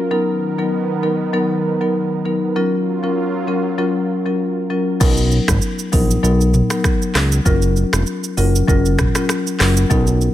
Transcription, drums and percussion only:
5.01 kick, crash, shaker
5.17 shaker
5.31 shaker
5.48 finger snap, kick, cross-stick, shaker
5.62 shaker
5.79 shaker
5.93 kick, open hi-hat, shaker
6.11 shaker
6.24 shaker
6.41 shaker
6.54 mid tom, shaker
6.70 finger snap, cross-stick, shaker
6.84 finger snap, kick, cross-stick, shaker
7.02 shaker
7.15 finger snap, cross-stick, clap, open hi-hat, shaker
7.32 shaker
7.46 kick, shaker
7.62 shaker
7.76 shaker
7.93 finger snap, cross-stick, shaker
8.06 shaker
8.24 shaker
8.38 open hi-hat, shaker
8.55 shaker
8.68 kick, shaker
8.85 shaker
8.99 finger snap, kick, cross-stick, mid tom, shaker
9.15 finger snap, cross-stick, shaker
9.29 finger snap, cross-stick, shaker
9.47 shaker
9.60 finger snap, cross-stick, clap, open hi-hat, shaker
9.77 shaker
9.91 kick, shaker
10.07 shaker
10.21 shaker

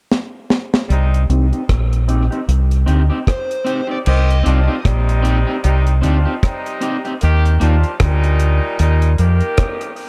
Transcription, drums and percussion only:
0.12 snare
0.50 snare
0.74 snare
0.90 closed hi-hat
1.14 closed hi-hat
1.30 closed hi-hat
1.53 closed hi-hat
1.69 kick, cross-stick, closed hi-hat
1.93 closed hi-hat
2.09 closed hi-hat
2.32 closed hi-hat
2.49 closed hi-hat
2.71 closed hi-hat
2.88 closed hi-hat
3.27 kick, cross-stick, closed hi-hat
3.51 closed hi-hat
3.66 closed hi-hat
4.06 crash
4.30 closed hi-hat
4.46 closed hi-hat
4.85 kick, cross-stick, closed hi-hat
5.09 closed hi-hat
5.25 closed hi-hat
5.64 closed hi-hat
5.87 closed hi-hat
6.03 closed hi-hat
6.43 kick, cross-stick, closed hi-hat
6.66 closed hi-hat
6.81 closed hi-hat
7.05 closed hi-hat
7.21 closed hi-hat
7.45 closed hi-hat
7.61 closed hi-hat
7.84 closed hi-hat
8.00 kick, cross-stick, closed hi-hat
8.24 closed hi-hat
8.39 closed hi-hat
8.79 closed hi-hat
9.02 closed hi-hat
9.18 closed hi-hat
9.40 closed hi-hat
9.57 kick, cross-stick, closed hi-hat
9.81 closed hi-hat
9.96 open hi-hat

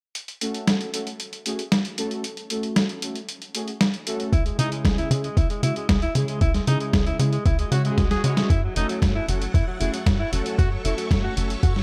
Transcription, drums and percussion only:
0.15 closed hi-hat
0.28 closed hi-hat
0.41 closed hi-hat
0.54 closed hi-hat
0.67 snare, closed hi-hat
0.81 closed hi-hat
0.94 closed hi-hat
1.07 closed hi-hat
1.20 closed hi-hat
1.33 closed hi-hat
1.46 closed hi-hat
1.59 closed hi-hat
1.72 snare, closed hi-hat
1.85 closed hi-hat
1.98 closed hi-hat
2.11 closed hi-hat
2.24 closed hi-hat
2.37 closed hi-hat
2.50 closed hi-hat
2.63 closed hi-hat
2.76 snare, closed hi-hat
2.89 closed hi-hat
3.02 closed hi-hat
3.15 closed hi-hat
3.29 closed hi-hat
3.42 closed hi-hat
3.55 closed hi-hat
3.68 closed hi-hat
3.81 snare, closed hi-hat
3.94 closed hi-hat
4.07 closed hi-hat
4.20 closed hi-hat
4.33 kick, closed hi-hat
4.46 closed hi-hat
4.59 closed hi-hat
4.72 closed hi-hat
4.85 kick, snare, closed hi-hat
4.98 closed hi-hat
5.11 closed hi-hat
5.24 closed hi-hat
5.37 kick, closed hi-hat
5.50 closed hi-hat
5.63 closed hi-hat
5.76 closed hi-hat
5.89 kick, snare, closed hi-hat
6.02 closed hi-hat
6.15 closed hi-hat
6.28 closed hi-hat
6.41 kick, closed hi-hat
6.54 snare, closed hi-hat
6.67 closed hi-hat
6.80 closed hi-hat
6.93 kick, snare, closed hi-hat
7.07 closed hi-hat
7.20 closed hi-hat
7.33 closed hi-hat
7.46 kick, closed hi-hat
7.59 closed hi-hat
7.72 closed hi-hat
7.85 closed hi-hat
7.98 kick, snare, closed hi-hat
8.11 snare, closed hi-hat
8.24 closed hi-hat
8.37 snare, closed hi-hat
8.50 kick, closed hi-hat
8.76 closed hi-hat
8.89 closed hi-hat
9.02 kick, snare, closed hi-hat
9.29 closed hi-hat
9.42 closed hi-hat
9.54 kick, closed hi-hat
9.81 closed hi-hat
9.94 closed hi-hat
10.06 kick, snare, closed hi-hat
10.33 closed hi-hat
10.46 closed hi-hat
10.59 kick, closed hi-hat
10.85 closed hi-hat
10.98 closed hi-hat
11.11 kick, snare, closed hi-hat
11.37 closed hi-hat
11.50 closed hi-hat
11.63 kick, closed hi-hat
11.76 snare

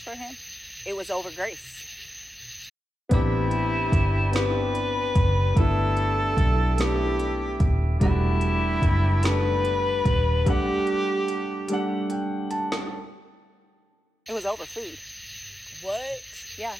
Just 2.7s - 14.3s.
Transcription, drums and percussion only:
3.11 kick, closed hi-hat
3.51 closed hi-hat
3.92 kick, closed hi-hat
4.33 snare, closed hi-hat
4.75 closed hi-hat
5.15 kick, closed hi-hat
5.56 kick, closed hi-hat
5.97 closed hi-hat
6.37 kick, closed hi-hat
6.78 snare, closed hi-hat
7.19 closed hi-hat
7.60 kick, closed hi-hat
8.01 kick, closed hi-hat
8.41 closed hi-hat
8.82 kick, closed hi-hat
9.23 snare, closed hi-hat
9.65 closed hi-hat
10.05 kick, closed hi-hat
10.46 kick, closed hi-hat
10.87 closed hi-hat
11.28 closed hi-hat
11.68 closed hi-hat
12.10 closed hi-hat
12.51 closed hi-hat
12.72 snare

